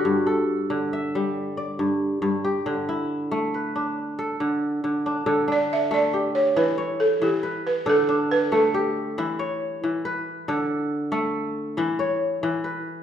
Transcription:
<<
  \new Staff \with { instrumentName = "Balafon" } { \time 12/8 \key d \major \tempo 4. = 92 r1. | r1. | r8 d''8 e''8 d''4 cis''8 b'4 a'8 g'4 b'8 | a'4 b'8 a'2 r2 r8 |
r1. | }
  \new Staff \with { instrumentName = "Kora" } { \time 12/8 \key d \major fis'16 r16 a'4. e''4. d''4. r8 g'8~ | g'8 e'4. b'4. a'4. r8 d'8 | a'8 d'4 a'8 g'4 e'8 cis''4. b'4 | a'8 d'4 a'8 g'4 e'8 cis''4. b'4 |
a'4. a'4. e'8 cis''4. b'4 | }
  \new Staff \with { instrumentName = "Kora" } { \clef bass \time 12/8 \key d \major g,4 r8 d4 g4 r8 g,4 g,4 | d4 r8 a4 d'4 r8 d4 d4 | d4 r8 a4 r8 e4 r8 e4 r8 | d4 r8 a4 r8 e4 r8 e4 r8 |
d4 r8 a4 r8 e4 r8 e4 r8 | }
>>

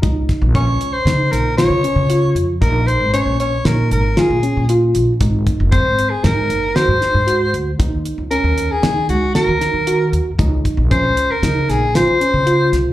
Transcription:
<<
  \new Staff \with { instrumentName = "Soprano saxophone" } { \time 5/4 \key des \major \tempo 4 = 116 r4 des''8. c''8. bes'8 des''4. r8 | bes'8 c''8 des''8 des''8 bes'8 bes'8 aes'4 r4 | r4 c''8. aes'16 bes'4 c''4. r8 | r4 bes'8. aes'8. ges'8 bes'4. r8 |
r4 c''8. bes'8. aes'8 c''4. r8 | }
  \new Staff \with { instrumentName = "Tine electric piano" } { \time 5/4 \key des \major ees'4 des'4 ees'4 f'8 des'8 f'4 | ees'4 des'4 ees'4 f'8 des'8 f'4 | ees'4 c'4 ees'4 ges'8 ees'8 ges'4 | ees'4 des'4 ees'4 ges'8 ees'8 ges'4 |
ees'4 des'4 ees'4 f'8 des'8 f'4 | }
  \new Staff \with { instrumentName = "Upright bass" } { \clef bass \time 5/4 \key des \major des,8 r16 bes,,8 des,8 r16 des8 bes,,8 r16 des16 r16 des8. f,8 | bes,,8 r16 aes,,8 bes,,8 r16 bes,8 aes,,8 r16 bes,16 r16 bes,8. bes,,8 | aes,,8 r16 ges,,8 aes,,8 r16 aes,8 ges,,8 r16 aes,16 r16 aes,8. d,8 | ees,8 r16 des,8 ees,8 r16 ees8 des,8 r16 ees16 r16 ees8. ees,8 |
des,8 r16 bes,,8 des,8 r16 des8 bes,,8 r16 des16 r16 des8. c,8 | }
  \new DrumStaff \with { instrumentName = "Drums" } \drummode { \time 5/4 <hh bd>8 <hh bd sn>8 <hh bd>8 hh8 <hh sn>8 <hh sn>8 <hh sn>8 hh8 hh8 hh8 | <hh bd>8 hh8 hh8 hh8 <hh sn>8 hh8 <hh sn>8 hh8 hh8 hh8 | <hh bd>8 <hh bd>8 <hh bd>8 hh8 <hh sn>8 hh8 <hh sn>8 <hh sn>8 hh8 hh8 | <hh bd>8 hh8 hh8 hh8 <hh sn>8 hh8 <hh sn>8 <hh sn>8 hh8 hh8 |
<hh bd>8 <hh bd>8 <hh bd>8 hh8 <hh sn>8 <hh sn>8 <hh sn>8 hh8 hh8 <hh sn>8 | }
>>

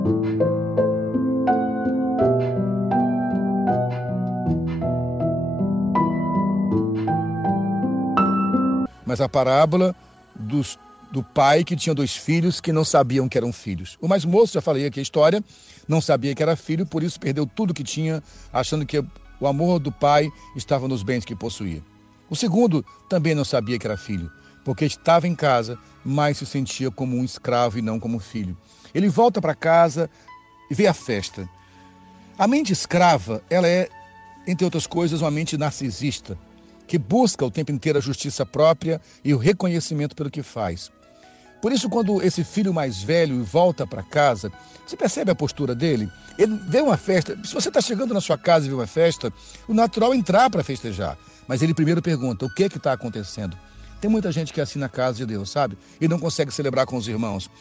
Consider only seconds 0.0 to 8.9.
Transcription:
<<
  \new Staff \with { instrumentName = "Felt piano" } { \time 3/4 \key e \minor \tempo 4 = 82 << { r8 c''8 c''4 fis''4 | e''4 g''4 fis''8. r16 | r8 e''8 e''4 b''4 | r8 g''8 g''4 e'''4 | } \\ { r2. | g'4. r8 dis''4 | r2. | r2. | } >> }
  \new Staff \with { instrumentName = "Felt piano" } { \clef bass \time 3/4 \key e \minor a,8 e8 a8 c'8 a8 c'8 | b,8 g8 b8 g8 b,8 fis8 | e,8 b,8 e8 g8 e8 g8 | a,8 e8 g8 c'8 g8 c'8 | }
>>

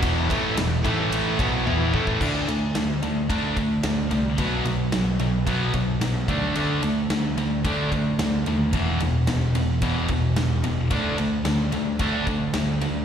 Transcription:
<<
  \new Staff \with { instrumentName = "Tonewheel organ" } { \time 4/4 \key d \mixolydian \tempo 4 = 110 << { <b' g''>4. <a' a''>4 <b' g''>4. | r1 | r1 | r1 |
r1 | r1 | } \\ { e'1 | r1 | r1 | r1 |
r1 | r1 | } >> }
  \new Staff \with { instrumentName = "Distorted electric guitar" } { \clef bass \time 4/4 \key d \mixolydian <e, b, e>8 <a, e a>8 <e, b,>8 <a, e a>4 <b, fis b>8 <e b e'>8 <a, e a>8 | r1 | r1 | r1 |
r1 | r1 | }
  \new Staff \with { instrumentName = "Distorted electric guitar" } { \clef bass \time 4/4 \key d \mixolydian <e, b, e>8 <a, e a>8 <e, b,>8 <a, e a>4 <b, fis b>8 <e b e'>8 <a, e a>8 | <d a d'>8 <d a>8 <d a>8 <d a>8 <d a d'>8 <d a>8 <d a>8 <d a>8 | <b, fis b>8 <b, fis>8 <b, fis>8 <b, fis>8 <b, fis b>8 <b, fis>8 <b, fis>8 <d a d'>8 | <d a d'>8 <d a>8 <d a>8 <d a>8 <d a d'>8 <d a>8 <d a>8 <d a>8 |
<e, b, e>8 <e, b,>8 <e, b,>8 <e, b,>8 <e, b, e>8 <e, b,>8 <e, b,>8 <e, b,>8 | <d a d'>8 <d a>8 <d a>8 <d a>8 <d a d'>8 <d a>8 <d a>8 <d a>8 | }
  \new Staff \with { instrumentName = "Distorted electric guitar" } { \clef bass \time 4/4 \key d \mixolydian <e, b, e>8 <a, e a>8 <e, b,>8 <a, e a>4 <b, fis b>8 <e b e'>8 <a, e a>8 | <d a d'>8 <d a>8 <d a>8 <d a>8 <d a d'>8 <d a>8 <d a>8 <d a>8 | <b, fis b>8 <b, fis>8 <b, fis>8 <b, fis>8 <b, fis b>8 <b, fis>8 <b, fis>8 <d a d'>8 | <d a d'>8 <d a>8 <d a>8 <d a>8 <d a d'>8 <d a>8 <d a>8 <d a>8 |
<e, b, e>8 <e, b,>8 <e, b,>8 <e, b,>8 <e, b, e>8 <e, b,>8 <e, b,>8 <e, b,>8 | <d a d'>8 <d a>8 <d a>8 <d a>8 <d a d'>8 <d a>8 <d a>8 <d a>8 | }
  \new Staff \with { instrumentName = "Picked electric bass" } { \clef bass \time 4/4 \key d \mixolydian e,,8 a,,8 e,,8 a,,4 b,,8 e,8 a,,8 | d,8 d,8 d,8 d,8 d,4 d,8 c,8 | b,,8 b,,8 b,,8 b,,8 b,,8 b,,8 b,,8 d,8 | d,8 d,8 d,8 d,8 d,4 d,8 dis,8 |
e,,8 e,,8 e,,8 e,,8 e,,8 e,,8 e,,8 e,,8 | d,8 d,8 d,8 d,8 d,4 d,8 d,8 | }
  \new DrumStaff \with { instrumentName = "Drums" } \drummode { \time 4/4 <bd cymr>8 <bd cymr>8 <cymr sn>8 <bd cymr>8 cymr8 <bd cymr>8 tommh8 bd16 bd16 | <cymc bd>8 cymr8 <cymr sn>8 cymr8 <bd cymr>8 <bd cymr>8 <cymr sn>8 cymr8 | <bd cymr>8 cymr8 <cymr sn>8 cymr8 <bd cymr>8 <bd cymr>8 <cymr sn>8 <bd cymr>8 | cymr8 cymr8 <cymr sn>8 cymr8 <bd cymr>8 <bd cymr>8 <cymr sn>8 cymr8 |
<bd cymr>8 cymr8 <cymr sn>8 cymr8 <bd cymr>8 <bd cymr>8 <cymr sn>8 cymr8 | <bd cymr>8 cymr8 <cymr sn>8 cymr8 <bd cymr>8 <bd cymr>8 <cymr sn>8 cymr8 | }
>>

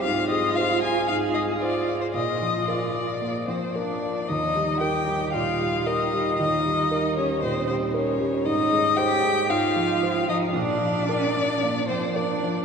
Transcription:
<<
  \new Staff \with { instrumentName = "Violin" } { \time 4/4 \key ees \major \tempo 4 = 114 f''8 ees''8 f''8 aes''8 f''8 ees''8 d''8. c''16 | ees''4 d''4. c''8 d''4 | ees''4 g''4 f''4 ees''4 | ees''4. des''8 c''8 c''8 des''4 |
ees''4 g''4 f''4. ees''8 | d''2~ d''8 c''8 d''4 | }
  \new Staff \with { instrumentName = "Cello" } { \time 4/4 \key ees \major f'2 aes'4 f'4 | f'2~ f'8 c'8 d'4 | ees'4 g'4 f'4 ees'4 | ees'4. des'8 c'8 c'8 des'4 |
ees'4 g'4 f'4. ees'8 | d'2~ d'8 c'8 d'4 | }
  \new Staff \with { instrumentName = "Grand piano" } { \clef bass \time 4/4 \key ees \major aes,8 aes8 c''8 f'8 aes,8 aes8 c''8 f'8 | bes,8 f8 bes'8 f'8 bes8 f8 bes'8 f'8 | ees,8 g8 bes'8 g8 bes,8 g8 bes'8 g8 | ees,8 g8 bes'8 g8 bes,8 g8 bes'8 g8 |
aes,8 aes8 c''8 aes8 aes,8 f8 c''8 f8 | bes,8 f8 bes'8 f8 bes8 f8 bes'8 f8 | }
>>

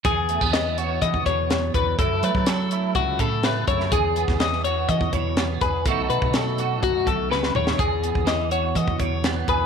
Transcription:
<<
  \new Staff \with { instrumentName = "Clean electric guitar" } { \time 4/4 \key e \major \tempo 4 = 124 gis'4 dis''8 cis''8 dis''8 cis''4 b'8 | a'8 b'8 a'4 fis'8 a'8 b'8 cis''8 | gis'4 dis''8 cis''8 dis''8 cis''4 b'8 | a'8 b'8 a'4 fis'8 a'8 b'8 cis''8 |
gis'4 dis''8 cis''8 dis''8 cis''4 b'8 | }
  \new Staff \with { instrumentName = "Clean electric guitar" } { \time 4/4 \key e \major << { gis'8 a16 b8. fis'2~ fis'8 | e'8 a4 e'4. a8 e'8 | gis'8 b4 fis'4. b8 gis'8 | <fis a dis' fis'>8 a4 fis'2~ fis'8 |
gis'8 b4 fis'4. b8 gis'8 | } \\ { e,4 e4. b,4 e,8 | fis,4 fis4. cis4. | e,4 e4. b,4. | b,4 fis4. fis,8 cis8 dis8 |
e,4 e4. b,4. | } >> }
  \new Staff \with { instrumentName = "Fingered electric bass" } { \clef bass \time 4/4 \key e \major e,8. e,4~ e,16 e16 e,16 e,4 e,8 | fis,8 fis16 fis4~ fis16 cis,8 a,4 fis,8 | e,8. e,4~ e,16 e16 e,16 e,4 e,8 | b,,8 b,16 b,4~ b,16 fis,8 b,,8 cis,8 dis,8 |
e,8. e,4~ e,16 e16 e,16 e,4 e,8 | }
  \new DrumStaff \with { instrumentName = "Drums" } \drummode { \time 4/4 <hh bd>8 hh16 bd16 <hh sn>8 hh8 <hh bd>16 bd16 <hh bd>8 <hh sn>8 <hh bd>8 | <hh bd>8 hh16 bd16 <hh sn>8 hh8 <hh bd>8 <hh bd>8 <hh sn>8 <hh bd>16 sn16 | <hh bd>8 hh16 <bd sn>16 <hh sn>16 sn16 hh8 <hh bd>16 bd16 <hh bd>8 <hh sn>8 <hh bd>8 | <hh bd>8 hh16 bd16 <hh sn>8 hh8 <hh bd>8 <hh bd>8 sn16 sn16 toml16 sn16 |
<hh bd>8 hh16 bd16 <hh sn>8 hh8 <hh bd>16 bd16 <hh bd>8 <hh sn>8 <hh bd>8 | }
>>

